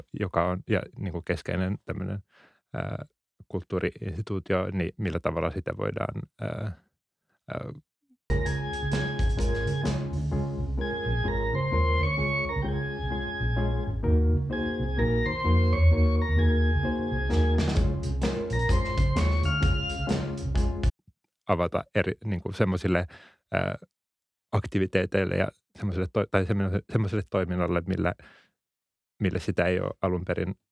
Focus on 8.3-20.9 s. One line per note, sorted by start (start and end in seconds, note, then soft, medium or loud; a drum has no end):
8.30 8.43 C#2 medium
8.30 8.80 G#3 medium
8.30 8.80 C#4 medium
8.30 8.80 F4 medium
8.30 8.83 G#4 medium
8.30 8.47 A#4 medium
8.45 8.68 C#2 loud
8.45 9.82 G#4 medium
8.45 closed hi-hat medium
8.73 closed hi-hat medium
8.82 8.90 C#2 medium
8.91 9.14 C#3 medium
8.91 9.23 G#3 medium
8.91 9.24 C#4 medium
8.91 9.24 F4 medium
8.91 9.24 G#4 medium
8.91 snare loud
8.91 closed hi-hat medium
9.19 9.35 G#1 medium
9.19 kick medium
9.19 closed hi-hat medium
9.30 closed hi-hat soft
9.37 9.61 G#1 medium
9.37 9.70 G#3 medium
9.37 9.70 C#4 medium
9.37 9.70 F4 medium
9.37 9.71 A#4 medium
9.37 kick medium
9.37 closed hi-hat medium
9.53 snare soft
9.66 9.82 C#3 loud
9.66 closed hi-hat medium
9.83 10.08 C#2 medium
9.83 10.16 G#3 medium
9.83 10.16 C#4 medium
9.83 10.16 F4 medium
9.83 10.17 G#4 medium
9.83 snare loud
9.83 closed hi-hat medium
10.13 10.29 D2 medium
10.13 open hi-hat soft
10.31 10.54 C#2 loud
10.31 10.63 G#3 medium
10.31 10.63 C#4 medium
10.31 10.64 F4 medium
10.31 10.64 G#4 medium
10.59 10.75 C2 medium
10.78 11.10 G#3 medium
10.78 11.10 C#4 medium
10.78 11.10 F4 medium
10.78 11.28 G#4 medium
10.78 11.10 A#4 medium
10.92 muted fingered electric bass stroke soft
11.06 11.21 A#1 medium
11.24 11.47 G#1 medium
11.24 11.56 G#3 medium
11.24 11.57 C#4 medium
11.24 11.57 F4 medium
11.24 11.57 G#4 medium
11.24 11.55 A#4 medium
11.53 11.69 C#3 medium
11.53 12.02 C5 medium
11.71 11.94 D#2 medium
11.71 12.03 G#3 medium
11.71 12.04 C#4 medium
11.71 12.04 F4 medium
11.71 12.04 A#4 medium
12.00 12.15 D2 medium
12.00 12.45 C#5 loud
12.17 12.41 C#2 medium
12.17 12.49 G#3 medium
12.17 12.50 C#4 medium
12.17 12.50 F4 medium
12.17 12.50 G#4 medium
12.49 12.61 A#4 medium
12.56 12.64 C#2 loud
12.62 12.96 C#2 medium
12.62 12.96 G#3 medium
12.62 12.96 C#4 medium
12.62 12.96 F4 medium
12.62 12.67 G4 medium
12.62 12.96 G#4 medium
12.68 13.83 G#4 medium
13.03 13.10 C2 medium
13.10 13.43 G#3 medium
13.10 13.43 C#4 medium
13.10 13.43 F4 medium
13.10 13.43 G#4 medium
13.27 muted fingered electric bass stroke soft
13.40 13.78 A#1 medium
13.56 13.89 G#3 medium
13.56 13.89 C#4 medium
13.56 13.89 F4 medium
13.56 13.90 G#4 medium
13.87 14.02 G#1 medium
14.03 14.27 D#2 loud
14.03 14.35 A#3 medium
14.03 14.36 D#4 medium
14.03 14.36 F#4 medium
14.03 14.36 A#4 medium
14.33 14.48 C#2 medium
14.50 14.82 A#3 medium
14.50 14.82 D#4 medium
14.50 14.83 F#4 medium
14.50 15.00 G#4 medium
14.50 14.83 C5 medium
14.66 muted fingered electric bass stroke soft
14.80 14.95 C2 medium
14.97 15.20 A#1 loud
14.97 15.29 A#3 medium
14.97 15.30 D#4 medium
14.97 15.30 F#4 medium
14.97 15.27 A#4 medium
14.97 15.30 A#4 medium
15.26 15.41 D#3 medium
15.26 15.74 C5 loud
15.44 15.67 F2 medium
15.44 15.76 A#3 medium
15.44 15.76 D#4 medium
15.44 15.76 F#4 medium
15.44 15.76 A#4 medium
15.73 15.88 E2 medium
15.73 16.16 C#5 loud
15.91 16.14 D#2 loud
15.91 16.23 A#3 medium
15.91 16.23 D#4 medium
15.91 16.23 F#4 medium
15.91 16.23 A#4 medium
16.22 16.40 A#4 medium
16.29 16.36 D#2 medium
16.37 16.68 D#2 medium
16.37 16.69 A#3 medium
16.37 16.69 D#4 medium
16.37 16.69 F#4 medium
16.37 17.55 G#4 medium
16.37 16.69 A#4 medium
16.75 16.83 C#2 medium
16.83 17.15 A#3 medium
16.83 17.15 D#4 medium
16.83 17.16 F#4 medium
16.83 17.16 C5 medium
16.98 muted fingered electric bass stroke soft
17.11 17.27 C2 medium
17.29 17.53 D#2 medium
17.29 17.62 A#3 medium
17.29 17.62 D#4 medium
17.29 17.62 F#4 medium
17.29 17.62 A#4 medium
17.29 snare medium
17.58 17.74 D2 medium
17.58 snare medium
17.68 snare medium
17.75 17.99 C#2 loud
17.75 18.08 G#3 medium
17.75 18.08 C#4 medium
17.75 18.08 F4 medium
17.75 18.09 G#4 medium
17.75 kick loud
17.75 closed hi-hat medium
18.03 18.20 C2 medium
18.03 closed hi-hat medium
18.22 18.54 G#3 medium
18.22 18.55 C#4 medium
18.22 18.55 F4 medium
18.22 18.55 A#4 medium
18.22 snare loud
18.22 closed hi-hat medium
18.37 muted fingered electric bass stroke soft
18.50 18.66 A#1 medium
18.50 18.72 A#4 medium
18.50 closed hi-hat medium
18.59 closed hi-hat medium
18.69 18.92 G#1 medium
18.69 19.01 G#3 medium
18.69 19.01 C#4 medium
18.69 19.02 F4 medium
18.69 19.02 G#4 medium
18.69 19.19 C5 medium
18.69 kick medium
18.69 closed hi-hat medium
18.84 snare soft
18.98 19.13 C#3 loud
18.98 kick medium
18.98 closed hi-hat medium
19.15 19.38 D#2 medium
19.15 19.47 G#3 medium
19.15 19.47 C#4 medium
19.15 19.48 F4 medium
19.15 19.48 G#4 medium
19.15 19.43 C#5 medium
19.15 snare loud
19.15 closed hi-hat medium
19.31 snare soft
19.43 19.59 D2 loud
19.43 20.06 F5 loud
19.43 closed hi-hat medium
19.61 19.85 C#2 medium
19.61 19.93 G#3 medium
19.61 19.94 C#4 medium
19.61 19.94 F4 medium
19.61 19.94 G#4 medium
19.61 kick loud
19.61 closed hi-hat medium
19.90 closed hi-hat medium
19.99 20.07 C#2 medium
20.07 20.39 C#2 medium
20.07 20.40 G#3 medium
20.07 20.40 C#4 medium
20.07 20.40 F4 medium
20.07 20.41 G#4 medium
20.07 snare loud
20.07 closed hi-hat loud
20.37 closed hi-hat medium
20.45 20.53 C2 medium
20.55 20.87 G#3 medium
20.55 20.87 C#4 medium
20.55 20.87 F4 medium
20.55 20.87 G#4 medium
20.55 kick medium
20.55 closed hi-hat medium
20.69 muted fingered electric bass stroke soft
20.83 20.90 A#1 medium
20.83 kick medium
20.83 closed hi-hat medium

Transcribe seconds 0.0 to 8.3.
joka on ja niin kuin keskeinen tämmöinen ää, kulttuuriinstituutio, niin millä tavalla sitä voidaan ää, ää,